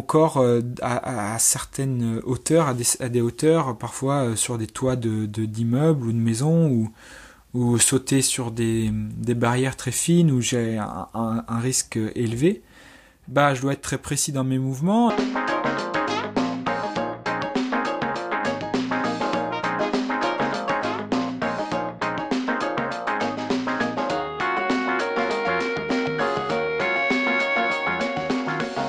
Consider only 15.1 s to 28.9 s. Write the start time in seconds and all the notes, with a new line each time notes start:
15.18 G#3, muted hollow-body jazz guitar stroke, snare, closed hi-hat
15.34 G#3 C4 C#4 D#4, muted clean electric guitar stroke, muted hollow-body jazz guitar stroke
15.48 A#2 F3 D#4 F4 G#4 A#4 C#5, muted fingered electric bass stroke, closed hi-hat
15.64 C#2 G#3 A#3 C4 C#4 D#4 G#4 C#5, snare
15.77 A#2 F3 G#3, muted hollow-body jazz guitar stroke, closed hi-hat
15.94 G#3 C4 C#4 D#4 G#4 C#5, kick, closed hi-hat
16.06 G#1 C#4 D#4 F4 G#4, muted hollow-body jazz guitar stroke, muted clean electric guitar stroke, snare, closed hi-hat
16.23 G#3, muted hollow-body jazz guitar stroke
16.36 A#1 A#2 F3, muted hollow-body jazz guitar stroke, muted clean electric guitar stroke, snare, closed hi-hat
16.53 muted hollow-body jazz guitar stroke
16.66 A#1 G#3 A#3 C4 C#4 D#4 G#4 C#5, kick, open hi-hat
16.82 G#3 C#4 D#4 G#4 D#5
16.95 A#1 A#2 F3 A#3 D#4 G#4 C#5, kick, closed hi-hat
17.13 muted clean electric guitar stroke
17.26 A#1 G#3 C4 C#4 D#4, muted hollow-body jazz guitar stroke, closed hi-hat
17.42 C#4 D#4 G#4 C#5, kick
17.54 muted hollow-body jazz guitar stroke, snare, closed hi-hat
17.72 G#3 A#3 C4 C#4 D#4, muted hollow-body jazz guitar stroke
17.85 A#2 F3 D#4 G#4 C#5, muted fingered electric bass stroke, muted clean electric guitar stroke, closed hi-hat
18.01 C#2 G#3 A#3 C4 C#4 D#4 G#4 C#5, kick
18.14 A#2 F3, muted clean electric guitar stroke, muted hollow-body jazz guitar stroke, closed hi-hat
18.31 G#3 C4 C#4 D#4, muted hollow-body jazz guitar stroke
18.45 G#1 A#3 C#4 D#4 G#4 C#5, snare, closed hi-hat
18.61 D#4 G#4 D#5, kick
18.74 A#1, muted hollow-body jazz guitar stroke, muted clean electric guitar stroke, snare, closed hi-hat
18.91 G#3 C4 C#4 D#4, muted hollow-body jazz guitar stroke, snare
19.04 A#1 A#3 D#4 G#4 D#5, snare, open hi-hat
19.20 A#2 F3 G#3 D#4 G#4 C#5, snare
19.33 A#1 A#2 F3 A#3 D#4 G#4 C#5, kick, closed hi-hat
19.51 D#4 F4 A#4
19.63 A#1 G#3 C4 C#4 D#4, muted hollow-body jazz guitar stroke, muted clean electric guitar stroke, closed hi-hat
19.79 G#3 C#4 D#4 F4 G#4 D#5, snare
19.92 G#3, muted hollow-body jazz guitar stroke, snare, closed hi-hat
20.09 G#3 C4 C#4 D#4, muted hollow-body jazz guitar stroke, muted clean electric guitar stroke
20.21 A#2 F3 D#4 F4 G#4 A#4 C#5, muted fingered electric bass stroke, closed hi-hat
20.38 C#2 G#3 A#3 C4 C#4 D#4 G#4 C#5, snare
20.51 A#2 F3 G#3, muted hollow-body jazz guitar stroke, closed hi-hat
20.68 G#3 C4 C#4 D#4 G#4 C#5, kick, closed hi-hat
20.81 G#1 C#4 D#4 F4 G#4, muted hollow-body jazz guitar stroke, muted clean electric guitar stroke, snare, closed hi-hat
20.99 G#3, muted hollow-body jazz guitar stroke
21.12 A#1 A#2 F3, muted clean electric guitar stroke, muted hollow-body jazz guitar stroke, snare, closed hi-hat
21.29 muted hollow-body jazz guitar stroke
21.42 A#1 G#3 A#3 C4 C#4 D#4 G#4 C#5, kick, open hi-hat
21.58 G#3 C#4 D#4 G#4 D#5
21.71 A#1 A#2 F3 A#3 D#4 G#4 C#5, kick, closed hi-hat
21.89 muted clean electric guitar stroke
22.01 A#1 G#3 C4 C#4 D#4, muted hollow-body jazz guitar stroke, closed hi-hat
22.18 C#4 D#4 G#4 C#5, kick
22.31 muted hollow-body jazz guitar stroke, snare, closed hi-hat
22.48 G#3 A#3 C4 C#4 D#4, muted hollow-body jazz guitar stroke
22.60 A#2 F3 D#4 G#4 C#5, muted fingered electric bass stroke, muted clean electric guitar stroke, closed hi-hat
22.77 C#2 G#3 A#3 C4 C#4 D#4 G#4 C#5, kick
22.90 A#2 F3, muted hollow-body jazz guitar stroke, muted clean electric guitar stroke, closed hi-hat
23.07 G#3 C4 C#4 D#4, muted hollow-body jazz guitar stroke, closed hi-hat
23.20 G#1 A#3 C#4 D#4 G#4 C#5, snare, closed hi-hat
23.37 D#4 G#4 D#5, snare
23.49 A#1, muted hollow-body jazz guitar stroke, muted clean electric guitar stroke, snare, closed hi-hat
23.66 G#3 C4 C#4 D#4, muted hollow-body jazz guitar stroke, snare
23.80 A#1 A#3 D#4 G#4 D#5, snare, closed hi-hat
23.97 A#2 F3 G#3 D#4 G#4 C#5, snare
24.10 D#2 D#3 A#3 C#4 F#4 G#4 C#5 F5, kick, closed hi-hat
24.40 F#3 C#4 F4 F#4, muted hollow-body jazz guitar stroke, muted clean electric guitar stroke, kick, closed hi-hat
24.57 G#3 C#4 F4 F#4 C#5 F#5, muted fingered electric bass stroke
24.70 G#3, muted hollow-body jazz guitar stroke, snare, closed hi-hat
24.85 F#3 C#4 F4, muted hollow-body jazz guitar stroke, muted clean electric guitar stroke
24.99 D#3 F#4 A#4 C#5 F5, closed hi-hat
25.16 F#3 A#3 C#4 F4 F#4 C#5 F5, snare
25.29 D#3 G#3, muted hollow-body jazz guitar stroke, muted fingered electric bass stroke, closed hi-hat
25.45 F2 F#3 C#4 F4 F#4 C#5 F5
25.59 C#4 F4, muted hollow-body jazz guitar stroke, muted clean electric guitar stroke, snare, closed hi-hat
25.76 D#2 G#3, muted hollow-body jazz guitar stroke, kick
25.89 D#3 A#4, muted hollow-body jazz guitar stroke, muted clean electric guitar stroke, snare, closed hi-hat
26.05 D#3, muted hollow-body jazz guitar stroke, kick
26.19 F#3 A#3 C#4 F4 F#4 G#4 C#5 F5, open hi-hat
26.36 C#2 G#3 C#4 F4 F#4 C#5 F#5, kick
26.49 D#2 D#3 A#3 F#4 A#4 C#5 F5, kick, closed hi-hat
26.66 muted clean electric guitar stroke
26.79 F#3 G#3 C#4 F4 C#5, muted hollow-body jazz guitar stroke, kick, closed hi-hat
26.96 C#4 F4 F#4 C#5 F5, muted fingered electric bass stroke
27.09 muted hollow-body jazz guitar stroke, snare, closed hi-hat
27.26 F#3 A#3 C#4 F4, muted hollow-body jazz guitar stroke
27.39 D#3 F#4 C#5 F5, muted clean electric guitar stroke, closed hi-hat
27.56 F#3 A#3 C#4 F4 F#4 C#5 F5
27.69 D#3, muted clean electric guitar stroke, muted hollow-body jazz guitar stroke, muted fingered electric bass stroke, closed hi-hat
27.86 F2 F#3 G#3 C#4 F4, muted hollow-body jazz guitar stroke
28.00 A#3 C#4 F4 F#4 C#5 F5, snare, closed hi-hat
28.16 D#2 F#4 C#5 F#5, kick, snare
28.30 muted clean electric guitar stroke, muted hollow-body jazz guitar stroke, snare, closed hi-hat
28.47 D#3 F#3 C#4 F4, muted hollow-body jazz guitar stroke, snare
28.60 A#3 F#4 C#5 F#5, kick, snare, open hi-hat
28.76 C#2 D#3 G#3 F#4 C#5 F5, snare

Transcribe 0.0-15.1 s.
corps euh, à, certaines hauteurs, à des, hauteurs, parfois euh, sur des toits d'immeubles ou de maisons, ou, sauter sur des, barrières très fines où j'ai un, risque élevé. Bah, je dois être très précis dans mes mouvements